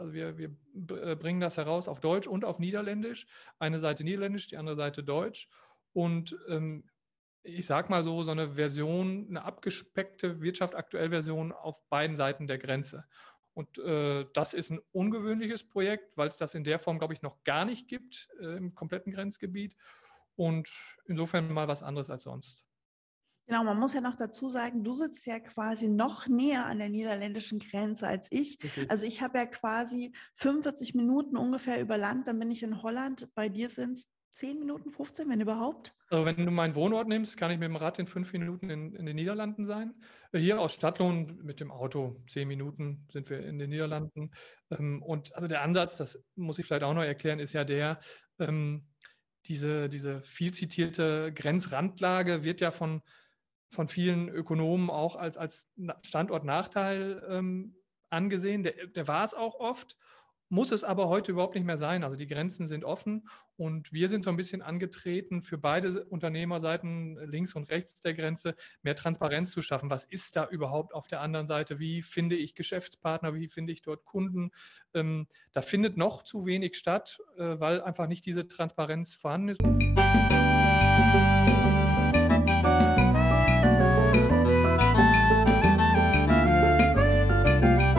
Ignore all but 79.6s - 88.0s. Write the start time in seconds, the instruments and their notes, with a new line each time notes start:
Already playing: fingered electric bass G1
79.64 upright piano D4 D5, high conga
79.81 high conga, claves
79.97 baritone saxophone G3, upright piano G4 G5, flute G5, high conga
80.14 high conga
80.30 fingered electric bass D2, baritone saxophone G3, upright piano B3 B4, flute G5, high conga, claves
80.48 high conga
80.64 upright piano D4 D5, high conga
80.81 fingered electric bass G1, high conga, claves
80.97 upright piano G4 G5, high conga
81.14 upright piano G3 G4, high conga
81.31 high conga
81.47 upright piano B3 B4, high conga, claves
81.64 fingered electric bass D2, upright piano G3 G4
81.82 high conga
81.97 fingered electric bass D2, upright piano B3 B4, high conga
82.13 fingered electric bass E2, baritone saxophone D3, flute D5, high conga, claves
82.29 baritone saxophone E3, upright piano D4 D5, flute E5, high conga
82.46 baritone saxophone G3, flute G5, high conga, claves
82.63 baritone saxophone F#3, upright piano D4 D5 D6, flute F#5, high conga
82.80 high conga
82.97 fingered electric bass B1, upright piano B3 B4 B5, high conga, low conga, claves
83.13 baritone saxophone E3, flute E5, high conga
83.30 upright piano D4 D5 D6, high conga
83.47 fingered electric bass B1, high conga, claves
83.62 baritone saxophone D3, upright piano F#4 F#5 F#6, flute D5, high conga
83.78 baritone saxophone C#3, upright piano F#3 F#4 F#5, flute C#5, high conga
83.97 upright piano A3 A4 A5, high conga
84.12 baritone saxophone B2, flute B4, high conga, claves
84.28 fingered electric bass E2, baritone saxophone D3, upright piano B3 B4 B5, flute D5
84.44 baritone saxophone B2, flute B4, high conga
84.64 upright piano E4 E5 E6, high conga
84.78 fingered electric bass A1, baritone saxophone B3, flute B5, high conga, claves
84.94 upright piano G3, baritone saxophone A3, flute A5
84.98 upright piano G4 G5, high conga
85.14 high conga, claves
85.30 upright piano A3 A4 A5, high conga
85.45 baritone saxophone G3, flute G5, high conga
85.62 fingered electric bass E2, upright piano G3 G4 G5, baritone saxophone A3, flute A5, high conga, low conga, claves
85.78 baritone saxophone A3, flute A5, high conga
85.93 baritone saxophone G3, upright piano A3 A4 A5, flute G5, high conga
86.14 fingered electric bass D2, high conga, claves
86.27 baritone saxophone E3, upright piano F4 F5 F6, flute E5, high conga
86.44 baritone saxophone F3, upright piano F3 F4 F5, flute F5, high conga
86.62 upright piano A3 A4 A5, high conga
86.79 high conga, claves
86.93 fingered electric bass G1, baritone saxophone D3, upright piano D4 D5 D6, flute D5
87.13 high conga
87.29 upright piano F4 F5 F6, high conga
87.44 fingered electric bass C2, baritone saxophone D3, flute D5, high conga, claves
87.61 baritone saxophone F3, upright piano G3 G4 G5, flute F5, high conga
87.77 baritone saxophone G3, flute G5, high conga, claves
87.94 baritone saxophone F#3, upright piano B3, flute F#5